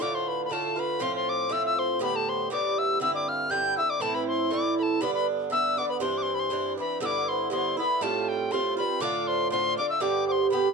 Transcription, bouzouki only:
0.00 0.48 A2 medium
0.00 0.50 D3 medium
0.00 0.51 A3 medium
0.00 0.52 F4 medium
0.50 0.77 A2 medium
0.50 0.78 D3 medium
0.50 0.76 A3 medium
0.50 0.75 F4 medium
0.76 1.00 D3 soft
0.76 1.01 A3 soft
0.76 1.00 F4 soft
0.99 1.48 A2 medium
0.99 1.49 F3 medium
0.99 1.50 C4 medium
0.99 1.51 F4 medium
1.49 1.98 A2 medium
1.49 2.00 F3 medium
1.49 2.01 C4 medium
1.49 2.01 F4 medium
1.99 2.49 A2 medium
1.99 2.50 D3 medium
1.99 2.51 B3 medium
1.99 2.51 G4 medium
2.50 2.99 A2 medium
2.50 3.00 D3 medium
2.50 3.01 B3 medium
2.50 3.01 G4 medium
3.00 3.49 G2 medium
3.00 3.50 D3 medium
3.00 3.51 C4 medium
3.00 3.51 E4 medium
3.50 3.77 G2 medium
3.50 3.78 D3 medium
3.50 3.78 C4 medium
3.50 3.76 E4 medium
3.77 4.01 D3 soft
3.77 4.01 C4 soft
3.77 4.01 E4 soft
4.00 4.49 A2 medium
4.00 4.50 E3 medium
4.00 4.51 C4 medium
4.00 4.52 E4 medium
4.51 5.00 A2 medium
4.51 5.01 E3 medium
4.51 5.02 C4 medium
4.51 5.02 E4 medium
5.01 5.49 G2 medium
5.01 5.50 D3 medium
5.01 5.51 B3 medium
5.01 5.53 D4 medium
5.50 5.77 G2 medium
5.50 5.78 D3 medium
5.50 5.78 B3 medium
5.50 5.76 D4 medium
5.77 6.01 D3 soft
5.77 6.01 B3 soft
5.77 6.01 D4 soft
6.00 6.49 G2 medium
6.00 6.50 E3 medium
6.00 6.51 C4 medium
6.00 6.52 D4 medium
6.50 6.77 G2 medium
6.50 6.78 E3 medium
6.50 6.78 C4 medium
6.50 6.76 D4 medium
6.78 7.01 E3 soft
6.78 7.02 C4 soft
6.78 7.01 D4 soft
7.00 7.49 G2 medium
7.00 7.50 D3 medium
7.00 7.51 B3 medium
7.00 7.52 E4 medium
7.50 7.77 G2 medium
7.50 7.78 D3 medium
7.50 7.78 B3 medium
7.50 7.76 E4 medium
7.77 8.02 D3 soft
7.77 8.02 B3 soft
7.77 8.01 E4 soft
8.01 8.50 A2 medium
8.01 8.51 G3 medium
8.01 8.52 C4 medium
8.01 8.52 F4 medium
8.51 8.78 A2 medium
8.51 8.78 G3 medium
8.51 8.77 C4 medium
8.51 8.76 F4 medium
8.77 9.01 G3 soft
8.77 9.01 C4 soft
8.77 9.01 F4 medium
9.00 9.49 A2 medium
9.00 9.52 D3 medium
9.00 9.52 D4 medium
9.00 9.52 F4 medium
9.50 9.78 A2 medium
9.50 9.78 D3 medium
9.50 9.78 D4 medium
9.50 9.76 F4 medium
9.78 10.00 D3 soft
9.78 10.01 D4 soft
9.78 10.01 F4 soft
10.00 10.49 G2 medium
10.00 10.51 D3 medium
10.00 10.51 B3 medium
10.00 10.53 G4 medium
10.50 10.73 G2 medium
10.50 10.73 D3 medium
10.50 10.73 B3 medium
10.50 10.73 G4 medium

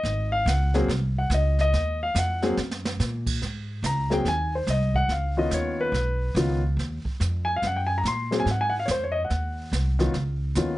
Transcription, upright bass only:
0.03 0.45 G#1 medium
0.46 0.87 C#2 medium
0.88 1.29 C2 medium
1.30 1.71 C#2 loud
1.73 2.14 D#2 medium
2.15 2.56 F2 medium
2.57 2.98 F#2 medium
3.00 3.40 A#2 medium
3.42 3.82 G#2 medium
3.83 4.24 C#2 medium
4.25 4.66 D#2 medium
4.67 5.08 C2 medium
5.08 5.50 C#2 medium
5.51 5.91 D#2 medium
5.92 6.34 B1 medium
6.35 6.76 C#2 medium
6.77 7.03 D#2 medium
7.05 muted upright bass stroke soft
7.20 7.61 F2 medium
7.62 8.03 F#2 medium
8.04 8.45 A#2 medium
8.45 8.87 G#2 medium
8.88 9.29 F2 medium
9.30 9.71 D#2 medium
9.72 10.13 C2 medium
10.14 10.55 C#2 medium
10.55 10.77 D#2 medium

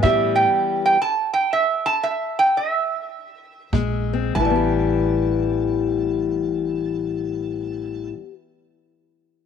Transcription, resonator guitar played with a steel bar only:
0.03 0.36 E5 medium
0.36 0.84 G5 medium
0.86 1.01 G5 loud
1.02 1.33 A5 loud
1.33 1.52 G5 medium
1.53 1.87 E5 medium
1.86 2.04 A5 loud
2.03 2.36 E5 loud
2.39 2.58 G5 medium
2.57 4.09 E5 medium
4.35 8.09 A5 medium

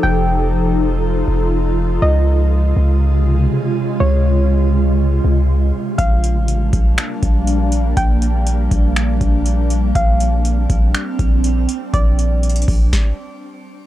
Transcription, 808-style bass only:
0.04 1.24 F1 loud
1.28 1.99 F1 loud
2.02 2.73 C#2 loud
2.76 3.48 C#2 loud
4.00 5.20 C#2 loud
5.24 5.72 C#2 loud
5.99 6.37 A#1 loud
6.36 6.71 A1 loud
6.73 6.97 A#1 loud
7.23 7.94 A#1 loud
7.97 8.68 A#1 loud
8.71 9.19 A#1 loud
9.21 9.92 A#1 loud
9.95 10.67 A#1 loud
10.70 10.94 A#1 loud
11.19 11.67 A#1 loud
11.94 12.65 A#1 loud
12.68 12.92 A#1 loud

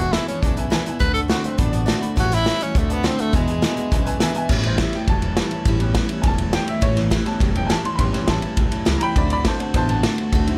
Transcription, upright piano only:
0.01 0.09 E5 medium
0.01 0.09 G#5 medium
0.13 0.22 B4 medium
0.13 0.22 E5 medium
0.13 0.23 G#5 medium
0.28 0.37 B4 medium
0.28 0.37 E5 medium
0.28 0.37 B5 medium
0.43 0.51 B4 medium
0.43 0.52 E5 medium
0.43 0.52 G#5 medium
0.57 0.66 B4 medium
0.57 0.66 E5 medium
0.57 0.67 G#5 loud
0.71 0.80 B4 loud
0.71 0.80 E5 loud
0.71 0.81 G#5 loud
0.86 0.95 B4 medium
0.86 0.95 E5 medium
0.86 0.96 G#5 loud
1.01 1.10 D5 medium
1.01 1.10 F#5 medium
1.01 1.10 A5 loud
1.15 1.24 D5 medium
1.15 1.24 F#5 medium
1.15 1.25 A5 medium
1.30 1.38 D5 medium
1.30 1.39 F#5 medium
1.30 1.39 A5 medium
1.44 1.53 D5 medium
1.44 1.53 F#5 medium
1.44 1.54 A5 medium
1.57 1.67 D5 medium
1.57 1.67 F#5 medium
1.57 1.68 B5 medium
1.72 1.81 D5 loud
1.72 1.82 F#5 medium
1.72 1.82 A5 loud
1.86 1.96 D5 loud
1.86 1.96 F#5 loud
1.86 1.97 A5 loud
2.00 2.10 D5 medium
2.00 2.11 F#5 medium
2.00 2.11 B5 loud
2.16 2.25 C#5 medium
2.16 2.26 E5 medium
2.16 2.26 A5 loud
2.31 2.40 C#5 medium
2.31 2.40 E5 medium
2.31 2.41 G5 medium
2.46 2.55 C#5 medium
2.46 2.56 A5 medium
2.61 2.70 C#5 medium
2.61 2.70 E5 medium
2.61 2.71 G5 medium
2.75 2.84 D5 medium
2.75 2.84 F#5 medium
2.75 2.85 A5 medium
2.89 2.98 D5 medium
2.89 2.99 F#5 medium
2.89 2.99 A5 loud
3.04 3.13 D5 loud
3.04 3.13 F#5 medium
3.04 3.14 A5 loud
3.18 3.27 D5 medium
3.18 3.28 F#5 medium
3.18 3.28 A5 medium
3.33 3.42 B4 medium
3.33 3.42 E5 medium
3.33 3.43 G#5 loud
3.48 3.56 B4 medium
3.48 3.57 E5 medium
3.48 3.57 G#5 medium
3.63 3.71 B4 medium
3.63 3.71 E5 medium
3.63 3.72 G#5 medium
3.76 3.85 B4 medium
3.76 3.86 E5 medium
3.76 3.86 F#5 medium
3.91 4.00 B4 medium
3.91 4.01 E5 medium
3.91 4.01 G#5 medium
4.05 4.15 B4 loud
4.05 4.15 E5 medium
4.05 4.15 G#5 loud
4.20 4.29 B4 loud
4.20 4.29 E5 loud
4.20 4.30 G#5 loud
4.35 4.44 B4 medium
4.35 4.44 E5 medium
4.35 4.44 G#5 loud
4.50 4.91 G3 medium
4.50 4.92 B3 medium
4.50 4.92 C#4 medium
4.67 4.80 C5 medium
4.81 4.94 E5 medium
4.95 5.08 G5 medium
5.09 5.65 A5 loud
5.80 6.22 G3 medium
5.80 6.22 B3 medium
5.80 6.23 C#4 medium
6.22 6.38 G3 soft
6.22 6.38 B3 soft
6.22 6.38 C#4 medium
6.22 6.24 G#5 medium
6.27 6.54 A5 loud
6.54 6.68 G5 loud
6.69 6.83 E5 loud
6.83 6.97 C#5 loud
7.25 7.97 G3 soft
7.25 7.97 B3 soft
7.25 7.98 C#4 medium
7.25 7.55 A5 medium
7.56 7.70 G5 medium
7.67 7.69 G#5 medium
7.71 7.85 A5 loud
7.86 7.99 C6 loud
7.96 8.11 G3 medium
7.96 8.12 B3 soft
7.96 8.12 C#4 medium
7.96 7.98 B5 medium
8.00 8.28 C6 loud
8.13 8.55 G3 medium
8.13 8.55 B3 medium
8.13 8.55 C#4 medium
8.30 8.85 A5 loud
8.98 9.15 G5 loud
8.98 9.00 A#5 medium
9.03 9.16 B5 loud
9.16 9.57 F#3 medium
9.16 9.58 C4 medium
9.16 9.58 E4 medium
9.16 9.30 D5 medium
9.16 9.31 B5 loud
9.32 9.45 D5 medium
9.32 9.46 B5 loud
9.46 9.59 C5 medium
9.46 9.60 A5 medium
9.61 9.73 C5 medium
9.61 9.74 A5 medium
9.75 9.87 F#3 medium
9.75 9.87 C4 soft
9.75 9.88 E4 medium
9.75 9.88 C5 medium
9.75 9.89 A5 loud
9.90 10.46 A5 loud
10.47 10.58 F#3 medium
10.47 10.58 C4 medium
10.47 10.58 E4 medium

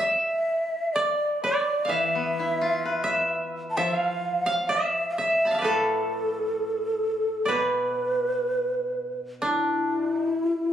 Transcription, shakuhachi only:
0.00 0.95 E5 medium
0.94 1.42 D5 medium
1.44 1.93 D5 medium
1.92 3.46 E5 medium
3.70 3.79 A5 medium
3.77 4.71 F5 medium
4.70 5.09 E5 medium
5.10 5.19 F5 soft
5.17 5.63 E5 medium
5.64 7.54 A4 medium
7.53 9.15 B4 medium
9.44 10.72 E4 medium

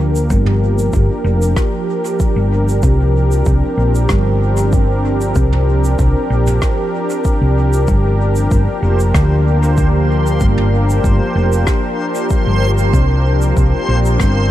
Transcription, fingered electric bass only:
0.00 0.27 D2 loud
0.30 0.91 G1 medium
0.93 1.08 G1 medium
1.24 1.53 F1 loud
2.36 2.80 G1 medium
2.83 3.43 C2 loud
3.46 3.61 C2 medium
3.77 4.06 A#1 medium
4.09 5.33 G1 loud
5.36 5.96 C2 loud
5.99 6.14 C2 medium
6.30 6.58 A#1 medium
7.42 7.85 C2 medium
7.88 8.48 G1 loud
8.51 8.66 G1 medium
8.82 9.11 F1 loud
9.14 10.38 D2 loud
10.41 11.01 G1 loud
11.04 11.19 G1 medium
11.35 11.64 F1 loud
12.47 12.91 G1 medium
12.93 13.54 C2 medium
13.57 13.71 C2 medium
13.89 14.16 A#1 loud
14.20 14.51 G1 loud

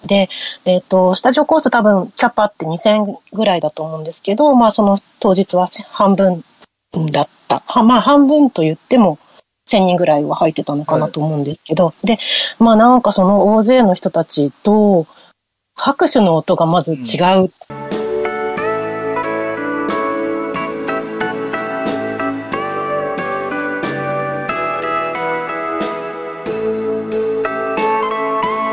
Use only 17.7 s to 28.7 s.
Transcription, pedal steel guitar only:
17.70 18.19 A4 medium
18.25 18.56 A4 medium
18.25 18.57 F#5 medium
18.58 19.13 A4 medium
18.58 19.18 E5 loud
19.16 19.23 B4 medium
19.24 19.54 E4 medium
19.24 19.57 C#5 medium
19.57 19.87 D4 medium
19.57 19.90 B4 medium
19.90 20.51 E4 medium
19.90 20.51 C#5 medium
20.56 20.65 E4 medium
20.56 20.65 C#5 medium
20.88 20.97 G4 medium
20.88 20.97 E5 medium
21.21 21.30 A4 medium
21.21 21.30 F#5 loud
21.53 22.15 G4 medium
21.53 22.15 E5 loud
22.20 22.28 G4 medium
22.20 22.28 E5 medium
22.53 23.14 G4 medium
22.53 23.00 D5 loud
23.00 23.18 C#5 loud
23.18 23.48 G4 medium
23.18 23.49 C#5 medium
23.51 23.81 D4 medium
23.51 23.85 B4 medium
23.83 24.45 G4 medium
23.83 24.51 D5 medium
24.49 24.80 G#4 medium
24.49 24.82 E5 loud
24.83 25.13 G#4 medium
24.83 25.14 E5 loud
25.15 25.45 B4 medium
25.15 25.49 F#5 medium
25.49 26.10 G#4 medium
25.49 26.10 E5 medium
27.45 27.76 G4 medium
27.45 27.75 E5 medium
27.77 28.02 C#5 medium
27.77 28.02 A5 loud
28.03 28.10 C6 medium
28.11 28.42 E5 medium
28.11 28.41 C#6 medium
28.43 28.73 E5 medium
28.43 28.73 C#6 loud

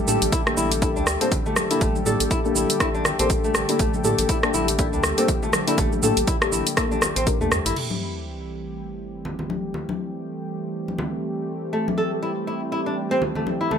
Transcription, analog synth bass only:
0.08 0.17 A2 medium
0.22 0.29 A1 loud
0.57 0.98 A1 medium
0.96 1.03 D2 loud
1.07 1.16 D2 medium
1.81 1.91 A1 loud
2.06 2.16 A2 medium
2.20 2.27 A1 loud
2.56 2.65 A1 medium
3.19 3.49 A1 loud
3.55 3.64 A1 medium
3.79 3.89 A1 loud
4.04 4.14 A2 medium
4.19 4.26 A1 loud
4.54 4.94 A1 medium
4.93 5.00 D2 loud
5.03 5.13 D2 medium
5.78 5.87 A1 loud
6.03 6.12 A2 medium
6.17 6.24 A1 loud
6.52 6.62 A1 medium
7.16 7.40 A1 loud
7.41 7.48 E2 medium
7.51 7.61 E2 medium
7.66 7.73 A1 medium

